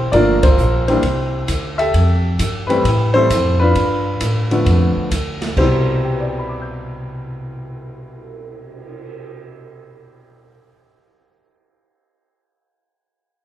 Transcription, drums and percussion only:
0.13 kick soft
0.13 ride medium
0.43 kick medium
0.43 ride medium
0.58 hi-hat pedal medium
0.88 ride soft
1.03 kick soft
1.03 ride medium
1.48 kick soft
1.48 hi-hat pedal medium
1.48 ride medium
1.79 ride soft
1.94 kick soft
1.94 ride medium
2.39 kick soft
2.39 hi-hat pedal medium
2.39 ride medium
2.70 ride soft
2.85 kick soft
2.85 ride medium
3.30 kick soft
3.30 hi-hat pedal medium
3.30 ride medium
3.75 kick soft
3.75 ride medium
4.21 kick soft
4.21 hi-hat pedal medium
4.21 ride medium
4.51 ride soft
4.66 kick soft
4.66 ride soft
5.11 kick soft
5.11 hi-hat pedal medium
5.11 ride medium
5.42 snare soft
5.42 ride soft
5.57 kick soft
5.57 crash medium
5.87 cymbal swell soft

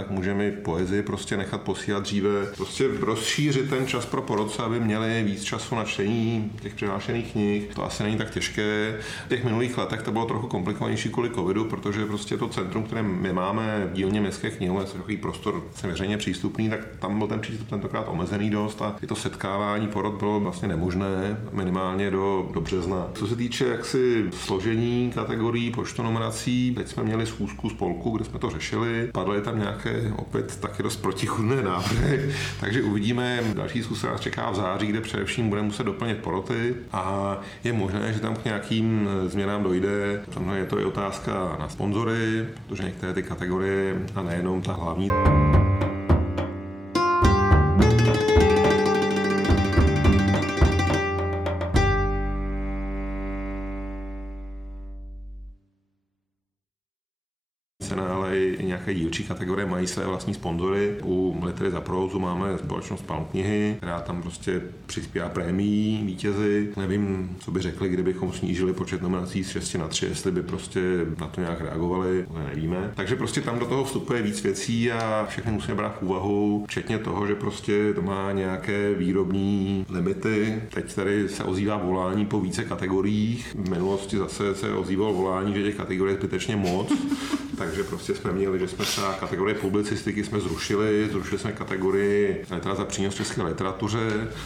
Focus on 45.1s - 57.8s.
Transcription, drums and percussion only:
45.25 frame drum medium
45.25 darbuka dum medium
45.53 darbuka dum medium
45.53 frame drum medium
45.81 darbuka tek medium
45.81 frame drum medium
46.09 darbuka dum medium
46.09 frame drum medium
46.38 darbuka tek medium
46.38 frame drum medium
46.53 darbuka ka soft
47.22 darbuka dum medium
47.22 frame drum medium
47.51 darbuka dum medium
47.51 frame drum loud
47.79 darbuka dum medium
47.79 frame drum loud
48.08 darbuka tek medium
48.08 frame drum medium
48.36 darbuka dum medium
48.36 frame drum medium
48.64 darbuka tek medium
48.64 frame drum medium
48.78 darbuka ka soft
49.49 darbuka dum medium
49.49 frame drum medium
49.77 darbuka dum medium
49.77 frame drum medium
50.05 darbuka dum medium
50.05 frame drum medium
50.34 darbuka tek medium
50.34 frame drum medium
50.61 darbuka dum medium
50.61 frame drum medium
50.76 darbuka ka soft
50.90 darbuka tek medium
50.90 frame drum medium
51.05 darbuka ka soft
51.19 darbuka tek medium
51.33 darbuka ka medium
51.46 darbuka tek medium
51.61 darbuka ka medium
51.74 frame drum medium
51.74 darbuka dum medium

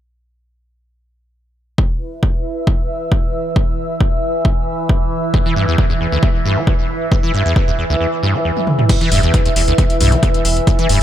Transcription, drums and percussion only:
1.78 kick loud
2.23 kick loud
2.67 kick loud
3.12 kick loud
3.56 kick loud
4.00 kick loud
4.45 kick loud
4.89 kick loud
5.34 kick loud
5.78 kick loud
6.23 kick loud
6.67 kick loud
7.12 kick loud
7.56 kick loud
8.57 high tom soft
8.67 mid tom medium
8.79 mid tom medium
8.89 kick loud
8.89 closed hi-hat medium
8.89 crash medium
9.01 closed hi-hat medium
9.12 open hi-hat loud
9.23 closed hi-hat medium
9.34 kick loud
9.34 closed hi-hat medium
9.46 closed hi-hat medium
9.56 open hi-hat loud
9.68 closed hi-hat medium
9.78 kick loud
9.78 closed hi-hat medium
9.90 closed hi-hat medium
10.01 open hi-hat loud
10.12 closed hi-hat medium
10.23 kick loud
10.23 closed hi-hat medium
10.34 closed hi-hat medium
10.45 open hi-hat loud
10.57 closed hi-hat medium
10.67 kick loud
10.67 closed hi-hat medium
10.79 closed hi-hat medium
10.89 open hi-hat loud

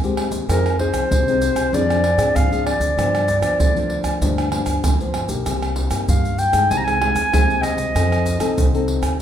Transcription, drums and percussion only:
0.04 pandeiro soft
0.04 shaker soft
0.17 pandeiro medium
0.17 tamborim medium
0.32 pandeiro medium
0.32 shaker medium
0.32 surdo soft
0.49 pandeiro medium
0.49 tamborim medium
0.49 shaker medium
0.49 surdo soft
0.66 pandeiro soft
0.66 tamborim medium
0.66 shaker soft
0.79 pandeiro medium
0.79 surdo soft
0.94 pandeiro medium
0.94 tamborim medium
0.94 shaker medium
1.12 pandeiro medium
1.12 shaker medium
1.12 surdo medium
1.28 pandeiro soft
1.28 shaker soft
1.42 pandeiro medium
1.42 shaker medium
1.56 pandeiro medium
1.56 tamborim medium
1.56 shaker medium
1.56 surdo soft
1.74 pandeiro medium
1.74 shaker medium
1.74 surdo medium
1.90 pandeiro soft
1.90 tamborim medium
1.90 shaker soft
2.04 pandeiro medium
2.04 tamborim medium
2.19 pandeiro medium
2.19 tamborim medium
2.19 shaker medium
2.19 surdo soft
2.36 pandeiro medium
2.36 tamborim medium
2.36 shaker medium
2.36 surdo medium
2.52 pandeiro soft
2.52 shaker soft
2.67 pandeiro medium
2.67 tamborim medium
2.67 surdo soft
2.81 pandeiro medium
2.81 shaker medium
2.81 surdo soft
2.99 pandeiro medium
2.99 tamborim medium
2.99 shaker medium
2.99 surdo medium
3.15 pandeiro soft
3.15 tamborim medium
3.15 shaker soft
3.28 pandeiro medium
3.28 shaker medium
3.28 surdo soft
3.43 pandeiro medium
3.43 tamborim medium
3.43 shaker medium
3.60 pandeiro medium
3.60 shaker medium
3.60 surdo medium
3.76 pandeiro soft
3.76 shaker soft
3.90 pandeiro medium
4.04 pandeiro medium
4.04 tamborim medium
4.04 shaker medium
4.04 surdo soft
4.22 pandeiro medium
4.22 shaker medium
4.22 surdo medium
4.38 pandeiro soft
4.38 tamborim medium
4.38 shaker soft
4.52 pandeiro medium
4.52 tamborim medium
4.66 pandeiro soft
4.66 tamborim medium
4.66 shaker medium
4.66 surdo soft
4.84 pandeiro medium
4.84 tamborim medium
4.84 shaker medium
4.84 surdo loud
5.00 pandeiro soft
5.00 shaker soft
5.14 pandeiro medium
5.14 tamborim medium
5.29 pandeiro medium
5.29 shaker medium
5.29 surdo soft
5.46 pandeiro medium
5.46 tamborim medium
5.46 shaker medium
5.46 surdo medium
5.62 pandeiro soft
5.62 tamborim medium
5.62 shaker soft
5.76 pandeiro medium
5.76 surdo soft
5.91 pandeiro medium
5.91 tamborim medium
5.91 shaker medium
6.09 pandeiro medium
6.09 shaker medium
6.09 surdo medium
6.25 pandeiro soft
6.25 shaker soft
6.39 pandeiro medium
6.39 shaker medium
6.53 pandeiro medium
6.53 tamborim medium
6.53 shaker medium
6.53 surdo soft
6.71 pandeiro medium
6.71 shaker medium
6.71 surdo medium
6.88 pandeiro soft
6.88 tamborim medium
6.88 shaker soft
7.02 pandeiro medium
7.02 tamborim medium
7.16 pandeiro medium
7.16 tamborim medium
7.16 shaker medium
7.16 surdo soft
7.34 pandeiro medium
7.34 tamborim medium
7.34 shaker medium
7.34 surdo loud
7.50 pandeiro soft
7.50 shaker soft
7.63 pandeiro medium
7.63 tamborim medium
7.63 shaker medium
7.78 pandeiro medium
7.78 shaker medium
7.78 surdo soft
7.96 pandeiro medium
7.96 tamborim medium
7.96 shaker medium
7.96 surdo medium
8.12 pandeiro soft
8.12 tamborim medium
8.12 shaker soft
8.26 pandeiro medium
8.26 shaker medium
8.26 surdo soft
8.40 pandeiro medium
8.40 tamborim medium
8.40 shaker medium
8.58 pandeiro medium
8.58 shaker medium
8.58 surdo medium
8.75 pandeiro soft
8.75 shaker soft
8.88 pandeiro medium
9.03 pandeiro medium
9.03 tamborim medium
9.03 shaker medium
9.03 surdo soft

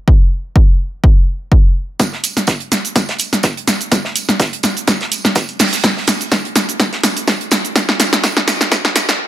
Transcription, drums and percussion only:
0.08 kick loud
0.56 kick loud
1.04 kick loud
1.52 kick loud
1.99 kick loud
1.99 snare soft
1.99 closed hi-hat medium
1.99 tambourine medium
1.99 cabasa soft
2.13 snare soft
2.24 open hi-hat loud
2.24 tambourine medium
2.24 cabasa medium
2.37 snare soft
2.37 closed hi-hat medium
2.37 cabasa soft
2.47 kick loud
2.47 snare loud
2.47 closed hi-hat medium
2.47 tambourine medium
2.47 cabasa soft
2.60 closed hi-hat soft
2.72 snare soft
2.72 open hi-hat loud
2.72 tambourine medium
2.72 cabasa medium
2.85 closed hi-hat medium
2.85 cabasa soft
2.96 kick loud
2.96 snare medium
2.96 closed hi-hat medium
2.96 tambourine medium
2.96 cabasa soft
3.09 snare medium
3.09 closed hi-hat soft
3.19 open hi-hat loud
3.19 tambourine medium
3.19 cabasa medium
3.33 snare soft
3.33 closed hi-hat medium
3.33 cabasa soft
3.43 kick loud
3.43 snare loud
3.43 closed hi-hat medium
3.43 tambourine medium
3.43 cabasa soft
3.57 closed hi-hat soft
3.67 snare medium
3.67 open hi-hat loud
3.67 tambourine medium
3.67 cabasa medium
3.81 closed hi-hat medium
3.81 cabasa soft
3.92 kick loud
3.92 snare medium
3.92 closed hi-hat medium
3.92 tambourine medium
3.92 cabasa soft
4.05 snare medium
4.16 open hi-hat loud
4.16 tambourine medium
4.16 cabasa medium
4.29 snare medium
4.29 closed hi-hat medium
4.29 cabasa soft
4.40 kick loud
4.40 snare loud
4.40 closed hi-hat medium
4.40 tambourine medium
4.40 cabasa soft
4.53 closed hi-hat soft
4.63 snare medium
4.63 open hi-hat loud
4.63 tambourine medium
4.63 cabasa medium
4.77 closed hi-hat medium
4.77 cabasa soft
4.87 kick loud
4.87 snare medium
4.87 closed hi-hat medium
4.87 tambourine medium
4.87 cabasa soft
5.01 snare medium
5.01 closed hi-hat soft
5.12 open hi-hat loud
5.12 tambourine medium
5.12 cabasa medium
5.24 snare medium
5.24 closed hi-hat medium
5.24 cabasa soft
5.35 kick loud
5.35 snare loud
5.35 closed hi-hat medium
5.35 tambourine medium
5.35 cabasa soft
5.49 closed hi-hat soft
5.59 snare medium
5.59 open hi-hat medium
5.59 open hi-hat loud
5.59 cabasa medium
5.73 snare soft
5.73 closed hi-hat medium
5.73 cabasa soft
5.84 kick loud
5.84 snare medium
5.84 closed hi-hat medium
5.84 tambourine medium
5.84 cabasa soft
5.97 snare soft
6.07 snare medium
6.07 open hi-hat loud
6.07 tambourine medium
6.07 cabasa medium
6.21 closed hi-hat medium
6.21 cabasa soft
6.32 kick loud
6.32 snare loud
6.32 snare medium
6.32 closed hi-hat medium
6.32 tambourine medium
6.32 cabasa soft
6.45 closed hi-hat soft
6.55 snare medium
6.55 open hi-hat loud
6.55 tambourine medium
6.55 cabasa medium
6.69 closed hi-hat soft
6.69 cabasa soft
6.80 kick loud
6.80 snare medium
6.80 closed hi-hat medium
6.80 tambourine medium
6.80 cabasa soft
6.93 snare medium
6.93 closed hi-hat soft
7.03 snare medium
7.03 open hi-hat loud
7.03 tambourine medium
7.03 cabasa medium
7.17 closed hi-hat medium
7.17 cabasa soft
7.27 kick loud
7.27 snare medium
7.27 snare loud
7.27 closed hi-hat medium
7.27 tambourine medium
7.27 cabasa soft
7.41 closed hi-hat soft
7.51 snare medium
7.51 open hi-hat loud
7.51 tambourine medium
7.51 cabasa medium
7.65 closed hi-hat soft
7.65 cabasa soft
7.76 kick loud
7.76 snare medium
7.76 closed hi-hat medium
7.76 tambourine medium
7.76 cabasa soft
7.89 snare medium
8.00 snare medium
8.00 open hi-hat loud
8.00 tambourine medium
8.00 cabasa medium
8.13 snare medium
8.13 closed hi-hat medium
8.13 cabasa soft
8.23 kick loud
8.23 snare loud
8.23 closed hi-hat medium
8.23 tambourine loud
8.23 cabasa soft
8.37 snare medium
8.37 closed hi-hat soft
8.48 snare loud
8.48 open hi-hat loud
8.48 tambourine medium
8.48 cabasa medium
8.61 snare medium
8.61 closed hi-hat soft
8.61 cabasa soft
8.72 kick loud
8.72 snare loud
8.72 closed hi-hat medium
8.72 tambourine medium
8.72 cabasa soft
8.84 snare medium
8.84 closed hi-hat soft
8.96 snare loud
8.96 open hi-hat loud
8.96 tambourine medium
8.96 cabasa medium
9.09 snare medium
9.09 closed hi-hat soft
9.09 cabasa soft

